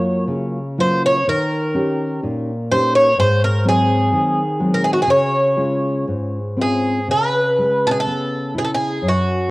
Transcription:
Already playing: nylon-string guitar F#2 F#3 A#3 F4, twelve-string acoustic guitar C#5
0.27 nylon-string guitar C#3
0.78 nylon-string guitar F#3 A#3 F4, twelve-string acoustic guitar C5
1.06 twelve-string acoustic guitar C#5
1.27 nylon-string guitar D#3, twelve-string acoustic guitar A#4
1.75 nylon-string guitar C#4 D#4 G4
2.23 nylon-string guitar A#2
2.71 nylon-string guitar C#4 D#4 G4, twelve-string acoustic guitar C5
2.95 twelve-string acoustic guitar C#5
3.18 nylon-string guitar G#2, twelve-string acoustic guitar C5
3.44 twelve-string acoustic guitar A#4
3.64 nylon-string guitar F#3 G#3 C4
3.69 twelve-string acoustic guitar G#4
4.13 nylon-string guitar D#3
4.60 nylon-string guitar F#3 G#3 C4
4.74 twelve-string acoustic guitar A#4
4.84 twelve-string acoustic guitar G#4
4.93 twelve-string acoustic guitar F#4
5.02 twelve-string acoustic guitar G#4
5.07 nylon-string guitar C#3, twelve-string acoustic guitar C#5
5.57 nylon-string guitar G#3 C#4 F4
6.08 nylon-string guitar G#2
6.57 nylon-string guitar C4 C#4 F4
6.61 twelve-string acoustic guitar G#4
7.08 nylon-string guitar C#3, twelve-string acoustic guitar B4
7.58 nylon-string guitar G#3
7.87 twelve-string acoustic guitar A4
7.91 twelve-string acoustic guitar G#4
8.00 twelve-string acoustic guitar A4
8.06 nylon-string guitar B3
8.54 nylon-string guitar E4, twelve-string acoustic guitar G#4
8.64 twelve-string acoustic guitar A4
8.74 twelve-string acoustic guitar G#4
9.02 nylon-string guitar F#2
9.08 twelve-string acoustic guitar F#4

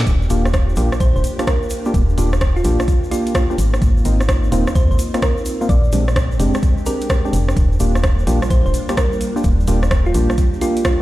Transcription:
Already playing: string machine D4 G4
0.06 fm bass D#1, string machine A#3 F4, kick, closed hi-hat, shaker
0.22 shaker
0.30 fm bass D#1, synth stab A#3 D4 F4 G4, open hi-hat, shaker
0.45 cross-stick, shaker
0.53 kick, cross-stick, closed hi-hat, shaker
0.69 shaker
0.76 fm bass A#1, synth stab A#3 D4 F4 G4, open hi-hat, shaker
0.92 cross-stick, shaker
1.00 fm bass A#1, synth pluck C5, kick, closed hi-hat, shaker
1.16 fm bass D#1, synth pluck C5, shaker
1.24 open hi-hat, shaker
1.39 synth stab A#3 D4 F4 G4, cross-stick, closed hi-hat, shaker
1.47 synth pluck A#4, kick, cross-stick, closed hi-hat, shaker
1.63 shaker
1.70 open hi-hat, shaker
1.85 synth stab A#3 D4 F4 G4, shaker
1.94 fm bass D#1, kick, closed hi-hat, shaker
2.09 shaker
2.18 fm bass D#1, synth stab A#3 D4 F4 G4, open hi-hat, shaker
2.33 cross-stick, shaker
2.41 kick, cross-stick, closed hi-hat, shaker
2.56 synth pluck F4, shaker
2.64 fm bass A#1, synth stab A#3 D4 F4 G4, open hi-hat, shaker
2.80 cross-stick, shaker
2.88 kick, closed hi-hat, shaker
3.04 shaker
3.11 synth stab A#3 D4 F4 G4, synth pluck F4, open hi-hat, shaker
3.27 closed hi-hat, shaker
3.35 synth pluck F4, kick, cross-stick, closed hi-hat, shaker
3.50 synth stab A#3 D4 F4 G4, shaker
3.58 fm bass G#1, string machine C4 D#4, open hi-hat, shaker
3.74 cross-stick, shaker
3.82 fm bass G#1, kick, closed hi-hat, shaker
3.97 shaker
4.05 fm bass G#1, synth stab A#3 C4 D#4 F4, open hi-hat, shaker
4.20 cross-stick, shaker
4.29 kick, cross-stick, closed hi-hat, shaker
4.43 shaker
4.52 fm bass D#1, synth stab A#3 C4 D#4 F4, open hi-hat, shaker
4.67 cross-stick, shaker
4.75 fm bass D#2, synth pluck C5, kick, closed hi-hat, shaker
4.91 fm bass G#1, synth pluck C5, shaker
4.99 open hi-hat, shaker
5.14 synth stab A#3 C4 D#4 F4, cross-stick, closed hi-hat, shaker
5.22 synth pluck A#4, kick, cross-stick, closed hi-hat, shaker
5.37 shaker
5.45 open hi-hat, shaker
5.61 synth stab A#3 C4 D#4 F4, shaker
5.69 fm bass A#1, string machine G#3 D4 G4, synth pluck D5, kick, closed hi-hat, shaker
5.84 shaker
5.92 fm bass A#1, synth stab G#3 C4 D4 G4, open hi-hat, shaker
6.08 cross-stick, shaker
6.16 kick, cross-stick, closed hi-hat, shaker
6.32 shaker
6.39 fm bass F1, synth stab G#3 C4 D4 G4, open hi-hat, shaker
6.54 cross-stick, closed hi-hat, shaker
6.63 kick, closed hi-hat, shaker
6.78 shaker
6.86 synth stab G#3 C4 D4 G4, synth pluck A#4, open hi-hat, shaker
7.01 closed hi-hat, shaker
7.10 kick, cross-stick, closed hi-hat, shaker
7.25 synth stab G#3 C4 D4 G4, shaker
7.33 fm bass F1, open hi-hat, shaker
7.49 cross-stick, shaker
7.57 fm bass D#1, string machine G3 A#3 F4, kick, closed hi-hat, shaker
7.72 shaker
7.80 fm bass D#1, synth stab A#3 D4 F4 G4, open hi-hat, shaker
7.95 cross-stick, shaker
8.03 kick, cross-stick, closed hi-hat, shaker
8.19 shaker
8.27 fm bass A#1, synth stab A#3 D4 F4 G4, open hi-hat, shaker
8.42 cross-stick, shaker
8.50 fm bass A#1, synth pluck C5, kick, closed hi-hat, shaker
8.66 fm bass D#1, synth pluck C5, shaker
8.74 open hi-hat, shaker
8.89 synth stab A#3 D4 F4 G4, cross-stick, closed hi-hat, shaker
8.97 synth pluck A#4, kick, cross-stick, closed hi-hat, shaker
9.13 shaker
9.21 open hi-hat, shaker
9.36 synth stab A#3 D4 F4 G4, shaker
9.44 fm bass D#1, string machine G4, kick, closed hi-hat, shaker
9.60 shaker
9.67 fm bass D#1, synth stab A#3 D4 F4 G4, open hi-hat, shaker
9.83 cross-stick, shaker
9.91 kick, cross-stick, closed hi-hat, shaker
10.06 synth pluck F4, shaker
10.14 fm bass A#1, synth stab A#3 D4 F4 G4, open hi-hat, shaker
10.30 cross-stick, shaker
10.38 kick, closed hi-hat, shaker
10.54 shaker
10.61 synth stab A#3 D4 F4 G4, synth pluck F4, open hi-hat, shaker
10.77 closed hi-hat, shaker
10.84 synth pluck F4, kick, cross-stick, closed hi-hat, shaker

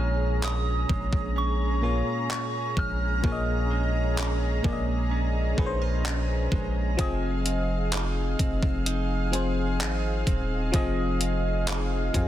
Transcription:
Already playing: 808-style bass A#1, fm electric piano A#2 A#3 G#4 C#5, clean electric guitar A#2 G#3 F4, analog synth pad C#4 G#4 A#5, synth bell F6
0.42 clean electric guitar C#4, synth bell D#6, clap
0.89 808-style bass A#1, clean electric guitar G#3, kick
1.13 808-style bass A#1, kick
1.36 clean electric guitar C#4, synth bell C#6
1.81 fm electric piano A#2 A#3 G#4 C#5, clean electric guitar F4
2.30 clean electric guitar C#4, synth bell C#6, clap
2.77 808-style bass A#1, clean electric guitar G#3, synth bell F6, kick
3.22 808-style bass A#1, fm electric piano A#2 A#3 G#4 C#5, clean electric guitar A#2 F4, kick
3.32 fm electric piano D#5
3.71 clean electric guitar G#3
4.17 clean electric guitar C#4, clap
4.62 808-style bass A#1, fm electric piano A#2 A#3 G#4 D5, clean electric guitar G#3, kick
4.73 fm electric piano D#5
5.11 clean electric guitar C#4
5.56 808-style bass A#1, fm electric piano A#2 A#3 G#4 B4, clean electric guitar D#4, kick
5.66 fm electric piano C5
5.82 clean electric guitar F4
6.05 clean electric guitar C#4, clap
6.52 808-style bass A#1, clean electric guitar G#3, kick
6.97 fm electric piano F3 C4 G#4 D#5, clean electric guitar F3 G#4, analog synth pad G#4 F5, kick, closed hi-hat
7.45 clean electric guitar C4, closed hi-hat
7.92 clean electric guitar D#4, clap, closed hi-hat
8.39 808-style bass F1, clean electric guitar C4, kick, closed hi-hat
8.63 808-style bass F1, kick
8.86 clean electric guitar D#4, closed hi-hat
9.31 fm electric piano F3 C4 G#4 C5, clean electric guitar G#4, closed hi-hat
9.80 808-style bass G#1, clean electric guitar D#4, clap, closed hi-hat
10.27 808-style bass D#1, clean electric guitar C4, kick, closed hi-hat
10.72 808-style bass F1, fm electric piano F3 C4 G#4 D#5, clean electric guitar F3 G#4, kick, closed hi-hat
11.21 clean electric guitar C4, closed hi-hat
11.67 clean electric guitar D#4, clap, closed hi-hat
12.13 808-style bass F2, fm electric piano F3 C4 G4 F5 G#5, clean electric guitar C4, kick, closed hi-hat
12.22 fm electric piano G#4

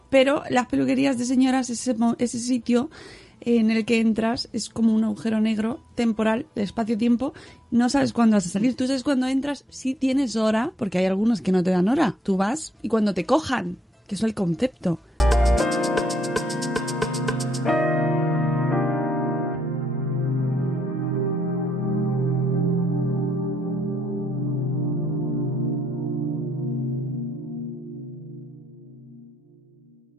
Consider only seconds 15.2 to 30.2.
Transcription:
Already playing: sub bass A#1, ambient pad D3 F3 G#3 C4 F4, grand piano G#3 A#3 D4 F4 G4 A4 G#5
15.20 grand piano A#4 D5
15.32 grand piano D5 F5, cross-stick, shaker
15.41 grand piano F5
15.46 grand piano A#4 D5, shaker
15.56 ambient pad C3 D#3 A#3 C4 F4, grand piano A#3 D4 D#4 F4 C5, shaker
15.72 shaker
15.84 shaker
15.97 cross-stick, shaker
16.10 shaker
16.24 shaker
16.36 cross-stick, shaker
16.50 shaker
16.62 shaker
16.76 cross-stick, shaker
16.88 shaker
17.02 cross-stick, shaker
17.14 shaker
17.28 cross-stick, shaker
17.40 shaker
17.54 shaker
17.65 grand piano A#3 D#4 F4 D5 D#5
18.70 grand piano A#3 D4 D#4 F4 G4
19.49 ambient pad F3 G#3 D#4 G4
21.58 ambient pad D4
23.93 ambient pad C3 D#3 A#3 D4 F4

